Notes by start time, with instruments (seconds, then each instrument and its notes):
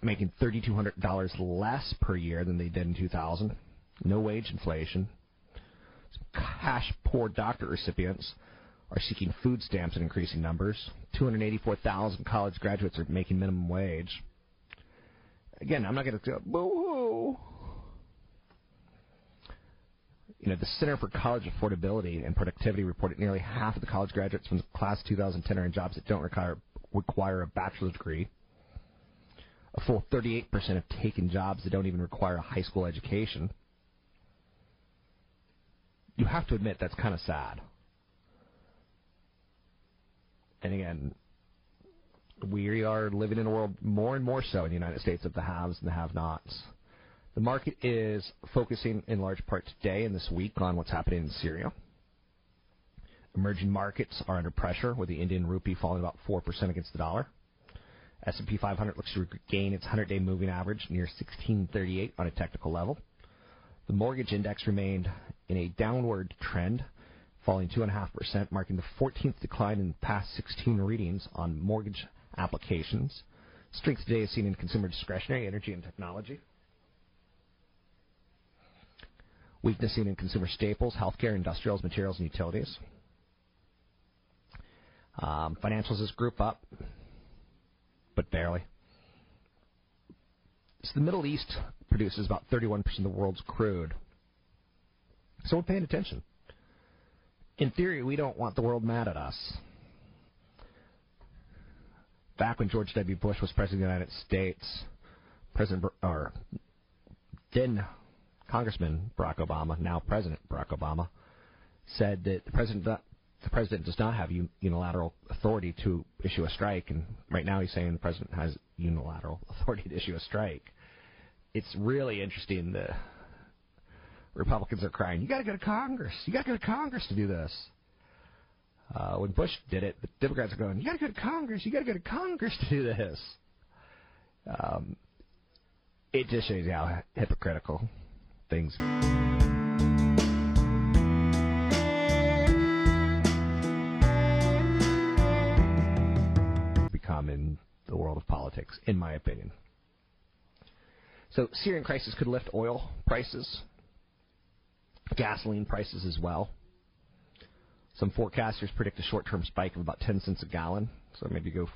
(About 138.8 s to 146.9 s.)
Already playing: grand piano D3, cello B3
139.02 fingered electric bass C2, grand piano D3, closed hi-hat
139.40 grand piano D3, cello A3, kick, closed hi-hat
139.79 fingered electric bass D2, grand piano D3, closed hi-hat
139.98 closed hi-hat
140.18 grand piano D3, snare, closed hi-hat
140.55 fingered electric bass B1, grand piano D3, cello A3, kick, closed hi-hat
140.94 fingered electric bass E2, grand piano E3, cello B3, kick, closed hi-hat
141.33 grand piano E3, closed hi-hat
141.70 grand piano E3, cello D4, snare, closed hi-hat
142.09 fingered electric bass D2, grand piano E3, closed hi-hat
142.47 grand piano E3, cello E4, kick, closed hi-hat
142.86 fingered electric bass E2, grand piano E3, kick, closed hi-hat
143.23 grand piano E3, cello B3, snare, closed hi-hat
143.62 grand piano E3, closed hi-hat
144.02 fingered electric bass B1, grand piano B2, cello D4, kick, closed hi-hat
144.41 grand piano F3, closed hi-hat
144.60 cello E4
144.80 grand piano B3, snare, closed hi-hat
145.18 fingered electric bass A1, grand piano F3, cello D4, kick, closed hi-hat
145.57 fingered electric bass E2, grand piano E3, cello G3, kick, high tom
145.77 high tom
145.97 fingered electric bass E2, grand piano E3, mid tom
146.16 mid tom
146.36 grand piano E3, mid tom
146.56 mid tom
146.76 fingered electric bass E1, grand piano E3, floor tom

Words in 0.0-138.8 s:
making $3,200 less per year than they did in 2000. No wage inflation. Cash poor doctor recipients are seeking food stamps in increasing numbers. 284,000 college graduates are making minimum wage. Again, I'm not going to boo You know, the Center for College Affordability and Productivity reported nearly half of the college graduates from the class of 2010 are in jobs that don't require require a bachelor's degree. A full 38% have taken jobs that don't even require a high school education. You have to admit that's kind of sad. And again, we are living in a world more and more so in the United States of the haves and the have-nots. The market is focusing in large part today and this week on what's happening in Syria. Emerging markets are under pressure, with the Indian rupee falling about 4% against the dollar. S&P 500 looks to regain its 100-day moving average near 1638 on a technical level. The mortgage index remained in a downward trend, falling 2.5%, marking the 14th decline in the past 16 readings on mortgage applications. Strength today is seen in consumer discretionary, energy, and technology. Weakness seen in consumer staples, healthcare, industrials, materials, and utilities. Um, financials is group up, but barely. So the Middle East produces about 31% of the world's crude. So we're paying attention. In theory, we don't want the world mad at us. Back when George W. Bush was president of the United States, President or then Congressman Barack Obama, now President Barack Obama, said that the president the president does not have unilateral authority to issue a strike, and right now he's saying the president has unilateral authority to issue a strike. It's really interesting. The Republicans are crying, "You got to go to Congress. You got to go to Congress to do this." Uh, when Bush did it, the Democrats are going, "You got to go to Congress. You got to go to Congress to do this." Um, it just shows you how hypocritical things